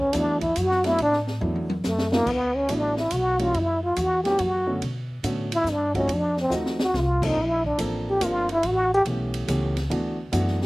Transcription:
Already playing: D2
0.00 C#4
0.13 E2 F#3 A3 B3 D4 E4, hi-hat pedal, ride
0.41 E4, kick, ride
0.56 F#2 F#4, hi-hat pedal, ride
0.71 snare
0.84 F#3 A3 B3 D4 E4, snare, ride
0.98 A2, ride
1.03 D4
1.13 snare
1.27 snare
1.41 E2 F#3 A3 B3 D4 E4, high tom
1.56 high tom
1.70 high tom
1.84 F#2 A3, snare, hi-hat pedal
1.98 snare
2.12 F#3 A3 A#3 B3 D4 E4, snare
2.26 D2 B3, kick, crash
2.56 C#4
2.68 A1 F#3 A3 B3 D4 E4, hi-hat pedal, ride
2.97 E4, snare
3.11 B1 F#4, hi-hat pedal, ride
3.39 E3 G3 A#3 C#4 F4 F#4, ride
3.54 F#2 E4, ride
3.84 F4
3.96 E2 F#4, hi-hat pedal, ride
4.24 E3 G3 A#3 C#4 F#4 G4, snare, ride
4.39 F#2 F#4, ride
4.66 D3 A3 B3 C#4 F#4
4.82 B2, ride
5.23 A2 D3 A3 B3 C#4 F#4, hi-hat pedal, ride
5.52 E4, ride
5.64 G2, snare, hi-hat pedal
5.72 D4
5.95 F3 A3 C4 C#4 D#4 F#4, kick, ride
6.08 F2, ride
6.14 D4
6.37 snare
6.41 C4
6.50 D#2 F3 A3 C4 D#4 F#4, snare, hi-hat pedal
6.66 snare
6.79 F#4, snare
6.94 C2 F4, snare
7.22 F3 A#3 C4 D4 A4, kick, crash
7.26 D#4
7.35 A#1
7.42 E4
7.64 D4, kick
7.78 A1 F3 A#3 C4 D4 A4, hi-hat pedal, ride
8.10 G4
8.20 G1 F3 A#3 C4 D4 F4 A#4, hi-hat pedal, ride
8.49 E4, ride
8.63 A1, ride
8.68 F#4
8.94 G4
9.05 B1 E3 A3 B3 C#4 G4, ride
9.34 ride
9.48 C#2 E3 A3 B3 C#4 G4, hi-hat pedal, ride
9.77 snare, ride
9.90 D2 E3 A3 B3 D4 F#4, ride
10.32 F#2 E3 A3 B3 D4 F#4, hi-hat pedal, ride
10.48 snare
10.61 snare

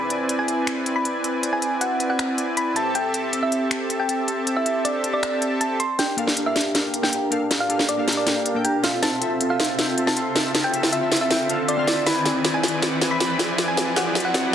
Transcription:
Already playing: C4 E4 G#4 B4 D5 G#5 B5
0.10 closed hi-hat
0.29 closed hi-hat
0.39 G#5
0.48 closed hi-hat
0.67 finger snap, closed hi-hat
0.86 closed hi-hat
0.96 B5
1.05 closed hi-hat
1.24 closed hi-hat
1.43 closed hi-hat
1.53 G#5
1.62 closed hi-hat
1.81 F#5, closed hi-hat
2.00 closed hi-hat
2.10 F#5
2.19 finger snap, closed hi-hat
2.38 closed hi-hat
2.57 B5, closed hi-hat
2.74 C4 G4 A4 E5 A5, closed hi-hat
2.95 G5, closed hi-hat
3.14 closed hi-hat
3.33 closed hi-hat
3.43 E5
3.52 closed hi-hat
3.71 finger snap, closed hi-hat
3.90 closed hi-hat
4.00 G5
4.09 closed hi-hat
4.28 closed hi-hat
4.47 closed hi-hat
4.57 E5
4.66 closed hi-hat
4.85 D5, closed hi-hat
5.04 closed hi-hat
5.13 D5
5.23 finger snap, closed hi-hat
5.42 closed hi-hat
5.61 A5, closed hi-hat
5.80 C6, closed hi-hat
5.99 D4 G4 A#4 F5 G5 A5, snare, closed hi-hat, riser
6.17 A#3 D4 G4 A4 A#4 F5 A5, closed hi-hat
6.27 snare
6.37 D4 G4 A#4 F5 A5, closed hi-hat
6.45 A#3 G4 A4 E5 F5
6.56 D4 G4 A#4 A#5, snare, closed hi-hat
6.61 closed hi-hat
6.65 D4 G4 A#4 F5 A5
6.74 A#3 D4 G4 A4 A#4 F5 G5, snare, closed hi-hat
6.94 D4 G4 A#4 F5 A5, closed hi-hat
7.02 A#3 G4 A4 G5, snare
7.13 D4 G4 A#4 F5 A#5, closed hi-hat
7.31 A#3 D4 G4 A4 A#4 F5 A5, closed hi-hat
7.51 D4 G4 A#4 F5 A5, snare, closed hi-hat
7.60 F5
7.69 A#3 D4 G4 A4 A#4 F5 A5, closed hi-hat
7.79 snare
7.89 D4 G4 A#4 D5 F5 A5, closed hi-hat
7.97 A#3 G4 A4 F5
8.08 D4 G4 A#4 F5 A#5, snare, closed hi-hat
8.12 closed hi-hat
8.17 D4 G4 A#4 D5 F5 A5
8.26 A#3 D4 G4 A4 A#4 F5 G5, snare, closed hi-hat
8.46 D4 G4 A#4 F5 A5, closed hi-hat
8.54 A#3 G4 A4 G5
8.65 D4 G4 A#4 F5 G5 A#5, closed hi-hat
8.83 C4 F4 A4 E5 F5 A5, snare, closed hi-hat
9.03 C4 F4 A4 E5 A5, snare, closed hi-hat
9.20 C4 F4 A4 E5 A5, closed hi-hat
9.41 C4 F4 A4 E5 A5, closed hi-hat
9.49 C4 F4 A4 E5 F5
9.60 C4 F4 A4 E5 C6, snare, closed hi-hat
9.64 closed hi-hat
9.69 C4 F4 A4 E5 A5
9.78 C4 F4 A4 E5 G5, snare, closed hi-hat
9.98 C4 F4 A4 E5 A5, closed hi-hat
10.06 C4 F4 A4 F5 A5, snare
10.17 C4 F4 A4 E5 C6, closed hi-hat
10.34 C4 F4 A4 E5 A5, snare, closed hi-hat
10.54 C4 F4 A4 E5 A5, snare, closed hi-hat
10.64 G5
10.72 C4 F4 A4 E5 A5, closed hi-hat
10.83 snare
10.92 C4 F4 A4 E5 A5, closed hi-hat
11.01 C4 F4 A4 E5
11.11 C4 F4 A4 E5 C6, snare, closed hi-hat
11.16 closed hi-hat
11.21 C4 F4 A4 E5 A5
11.29 C4 F4 A4 E5 G5, snare, closed hi-hat
11.48 C4 F4 A4 E5 F5 A5, closed hi-hat
11.68 C4 F4 A4 D5 E5 C6, closed hi-hat
11.77 C4 F4 A4 F5
11.86 C4 F4 A4 D5 E5 A5, snare, closed hi-hat
12.06 C4 E4 B4 D5 G#5 B5, snare, closed hi-hat
12.24 C4 E4 G#4 B4 D5 G#5, snare, closed hi-hat
12.44 C4 E4 B4 D5 G#5, snare, closed hi-hat
12.53 C4 E4 G#4 D5 G#5
12.63 C4 E4 B4 D5 B5, snare, closed hi-hat
12.68 closed hi-hat
12.73 C4 E4 B4 D5 G#5
12.81 C4 E4 G#4 B4 D5 F#5, snare, closed hi-hat
13.01 C4 E4 B4 D5 G#5, snare, closed hi-hat
13.10 C4 E4 G#4 E5 B5
13.20 C4 E4 B4 D5 B5, snare, closed hi-hat
13.38 C4 E4 G#4 B4 D5 G#5, snare, closed hi-hat
13.58 C4 E4 B4 D5 G#5, snare, closed hi-hat
13.68 G#5
13.76 C4 E4 G#4 B4 D5 G#5, snare, closed hi-hat
13.96 C4 E4 B4 D5 F#5 G#5, snare, closed hi-hat
14.05 C4 E4 G#4 D5
14.15 C4 E4 B4 D5 B5, snare, closed hi-hat
14.20 closed hi-hat
14.25 C4 E4 B4 D5 F#5 G#5
14.33 C4 E4 G#4 B4 D5 F#5, snare, closed hi-hat

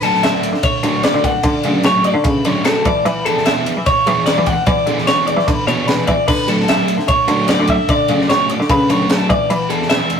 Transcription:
Already playing: D3
0.03 F#3 A3 D4 F#4 A4, ride
0.14 snare
0.23 F#3 A3 D4 F#4 E5, snare, ride
0.43 ride
0.53 D3, snare
0.63 C#5, kick, ride
0.83 D3 F#3 A3 D4 F#4, ride
1.03 F#3 A3 D4 F#4 D5, snare, ride
1.15 D3
1.24 F#5, kick, ride
1.43 D3 D5, kick, ride
1.63 C#3 F#3 A3 D4 F#4, ride
1.83 F#3 A3 D4 C#5, snare, ride
1.87 F#4
2.04 D5, ride
2.14 D3
2.24 C#3 B4, kick, ride
2.45 D3 F#3 A3 D4 F#4 C#5, ride
2.65 F#3 A3 D4 F#4 A4, snare, ride
2.85 E3 D5, kick, ride
3.05 E3 B4, ride
3.25 E3 B3 D4 G#4 A4, ride
3.37 snare
3.46 E3 B3 D4 G#4 E5, snare, ride
3.66 ride
3.77 E3
3.86 C#5, kick, ride
4.06 E3 B3 D4 G#4, ride
4.26 E3 B3 D4 G#4 D5, snare, ride
4.38 E3
4.46 F#5, kick, ride
4.66 E3 D5, kick, ride
4.87 D3 E3 B3 D4 G#4, ride
4.98 snare
5.07 E3 B3 D4 G#4 C#5, snare, ride
5.27 D5, ride
5.37 E3, snare
5.47 D3 B4, kick, ride
5.67 B2 E3 B3 D4 G#4 C#5, ride
5.87 E3 B3 D4 G#4 B4, snare, ride
6.07 E3 D5, kick, ride
6.28 D3 B4, kick, crash
6.48 F#3 A3 D4 F#4 A4, ride
6.60 snare
6.68 F#3 A3 D4 F#4 E5, snare, ride
6.88 ride
6.98 D3, snare
7.08 C#5, kick, ride
7.28 D3 F#3 A3 D4 F#4, ride
7.48 F#3 A3 D4 F#4 D5, snare, ride
7.60 D3
7.67 E5, kick, ride
7.89 D3 D5, kick, ride
8.08 C#3 F#3 A3 D4 F#4, ride
8.21 snare
8.30 F#3 A3 D4 F#4 C#5, snare, ride
8.49 D5, ride
8.60 D3, snare
8.70 C#3 B4, kick, ride
8.89 D3 F#3 A3 D4 F#4 C#5, ride
9.09 F#3 A3 D4 F#4 A4, snare, ride
9.30 E3 D5, kick, ride
9.50 E3 B4, ride
9.70 E3 B3 D4 G#4 A4, ride
9.82 snare
9.90 E3 B3 D4 G#4 E5, snare, ride
10.10 ride

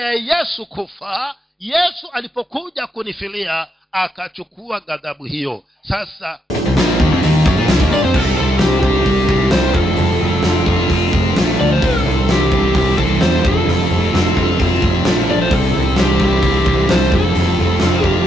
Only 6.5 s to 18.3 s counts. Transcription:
Already playing: C4 G4
6.55 muted distorted electric guitar stroke, muted picked electric bass stroke, tambourine
6.66 C2 C3 G3
6.77 A#1 A#2 F3 A#3, snare, open hi-hat, tambourine
7.00 D#2 D#3 A#3, kick
7.12 F2 F3 C4
7.23 D#2 D#3 A#3 D#4, open hi-hat, tambourine
7.46 F#2 F#3 C#4, kick, tambourine
7.57 A#2 A#3 F4
7.68 C2 C3 G3, snare, open hi-hat, tambourine
7.79 D#2 D#3 A#3, kick
7.91 A#2 A#3 F4 D5, tambourine
8.02 F2 F3 C4 C5
8.13 C2 C3 G3 C4 E4 G4 A4, kick, crash
8.35 G3 C4 E4 G4 A4
8.39 C2
8.59 C2 C3 G3 C4 E4 G4, snare, open hi-hat
8.81 C2 C4 E4 G4, kick
9.04 C2 G3 C4, kick, open hi-hat
9.28 C2 C3 E3, kick
9.51 C2 G3 C4 E4 G4 C5, snare, open hi-hat
9.73 F1 F2 F3 C4 F4 A4, kick
9.96 F1 F2 F3 C4 F4 A4, open hi-hat
10.20 F1 A3 C4 F4 A4
10.42 F1 F3 C4 F4 A4, snare, open hi-hat
10.64 F1 C4 F4 A4, kick
10.89 F1 A3 C4, kick, open hi-hat
11.13 F1 F3, kick
11.34 A#1 F3 A3 C4 F4 A4, snare, open hi-hat
11.57 D2 F3 C4 F4 A4 D5
11.73 C5
11.79 C2 C3 G3 C4 E4 G4 A4, kick, open hi-hat
12.04 C2 G3 C4 E4 G4
12.28 C2 E3 G3 C4 E4 G4, snare, open hi-hat
12.50 C2 C4 E4 G4, kick
12.74 C2 G3 C4 G4, kick, open hi-hat
12.98 C2 E3 A4, kick
13.20 E2 G3 C4 E4 G4 C5, snare, open hi-hat
13.43 F1 F2 F3 C4 F4 A4, kick
13.48 A4
13.66 F1 F2 F3 C4 F4 A4, open hi-hat
13.89 F1 A3 C4 F4 A4
14.13 F1 F3 C4 F4 A4, snare, open hi-hat
14.35 F1 C4 F4 A4, kick
14.57 F1 A3 C4, kick, open hi-hat
14.82 F1 F3, kick
15.05 A#1 F3 A3 C4 F4 A4, snare, open hi-hat
15.26 F3 C4 F4 A4
15.31 A#1 D5
15.42 C5
15.50 C2 C3 G3 C4 E4 G4 A4, kick, open hi-hat
15.73 C2 G3 C4 E4 G4
15.96 C2 E3 G3 C4 E4 G4, snare, open hi-hat
16.00 G4
16.19 C2 C4 E4 G4, kick, snare
16.24 G4
16.42 C2 G3 C4, kick, open hi-hat
16.66 C2 E3, kick
16.87 C2 G3 C4 E4 C5, snare, open hi-hat
16.92 G4
17.11 F1 F2 F3 C4 F4 A4, kick
17.15 C4 F4 A4
17.34 F1 F2 F3 C4 F4 A4, open hi-hat
17.58 F1 A3 C4 F4 A4
17.80 F1 F3 C4 F4 A4, snare, open hi-hat
18.03 F1 C4 F4 G4 A4, kick

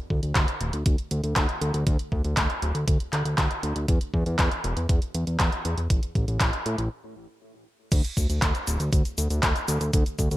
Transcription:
0.10 D2, kick
0.23 D2, closed hi-hat
0.35 D2, kick, clap, closed hi-hat
0.48 closed hi-hat
0.61 D1, closed hi-hat
0.73 D2, closed hi-hat
0.86 D2, kick, closed hi-hat
0.98 closed hi-hat
1.11 D2, closed hi-hat
1.24 D2, closed hi-hat
1.36 D2, kick, clap, closed hi-hat
1.49 closed hi-hat
1.61 D2, closed hi-hat
1.74 D2, closed hi-hat
1.87 D2, kick, closed hi-hat
1.99 closed hi-hat
2.12 D2, kick
2.24 D2, closed hi-hat
2.37 D2, kick, clap, closed hi-hat
2.50 closed hi-hat
2.62 D1, closed hi-hat
2.75 D2, closed hi-hat
2.88 D2, kick, closed hi-hat
3.00 closed hi-hat
3.13 D2, clap, closed hi-hat
3.25 D2, closed hi-hat
3.38 D2, kick, clap, closed hi-hat
3.51 closed hi-hat
3.63 D2, closed hi-hat
3.76 D2, closed hi-hat
3.88 E2, kick, closed hi-hat
4.01 closed hi-hat
4.14 E2, kick
4.26 E2, closed hi-hat
4.39 E2, kick, clap, closed hi-hat
4.52 closed hi-hat
4.64 E1, closed hi-hat
4.77 E2, closed hi-hat
4.89 E2, kick, closed hi-hat
5.02 closed hi-hat
5.14 E2, closed hi-hat
5.27 E2, closed hi-hat
5.40 E2, kick, clap, closed hi-hat
5.52 closed hi-hat
5.65 E2, closed hi-hat
5.78 E2, closed hi-hat
5.90 A1, kick, closed hi-hat
6.03 closed hi-hat
6.15 A1, kick, closed hi-hat
6.28 A1, closed hi-hat
6.41 A1, kick, clap, closed hi-hat
6.53 closed hi-hat
6.66 A2, closed hi-hat
6.78 A1, closed hi-hat
7.92 D2, kick, closed hi-hat, crash, cabasa
8.04 closed hi-hat, cabasa
8.17 D2, kick, closed hi-hat, cabasa
8.30 D2, closed hi-hat, cabasa
8.42 D2, kick, clap, closed hi-hat, cabasa
8.55 closed hi-hat, cabasa
8.67 D1, closed hi-hat, cabasa
8.80 D2, closed hi-hat, cabasa
8.93 D2, kick, closed hi-hat, cabasa
9.05 closed hi-hat, cabasa
9.18 D2, closed hi-hat, cabasa
9.30 D2, closed hi-hat, cabasa
9.43 D2, kick, clap, closed hi-hat, cabasa
9.56 closed hi-hat, cabasa
9.68 D2, closed hi-hat, cabasa
9.81 D2, closed hi-hat, cabasa
9.93 D2, kick, closed hi-hat, cabasa
10.06 closed hi-hat, cabasa
10.19 D2, kick, closed hi-hat, cabasa
10.31 D2, closed hi-hat, cabasa

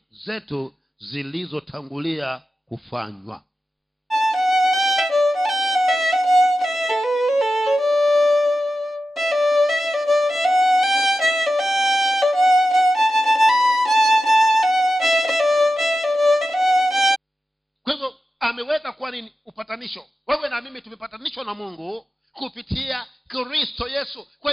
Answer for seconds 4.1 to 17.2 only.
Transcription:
Already playing: A5
4.35 F#5
4.73 G5
4.98 E5
5.11 D5
5.36 F#5
5.45 A5
5.49 G5
5.74 F#5
5.88 E5
6.12 F#5
6.25 F#5
6.60 F#5
6.64 E5
6.89 A4
7.03 B4
7.28 C#5
7.41 A4
7.66 C#5
7.79 D5
9.17 E5
9.31 D5
9.69 E5
9.93 D5
10.07 D5
10.31 E5
10.45 F#5
10.83 G5
11.21 E5
11.46 D5
11.59 G5
12.22 D5
12.34 F#5
12.73 F#5
12.97 A5
13.11 A5
13.25 A5
13.37 A5
13.49 B5
13.87 A5
14.25 A5
14.63 F#5
15.01 E5
15.26 E5
15.40 D5
15.78 E5
16.03 D5
16.16 D5
16.41 E5
16.50 E5 F#5
16.92 G5

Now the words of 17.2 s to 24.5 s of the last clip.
Kwa hivyo ameweka kuwa nini? Upatanisho. Wewe na mimi tumepatanishwa na mungu kupitia kristo yesu. Kwa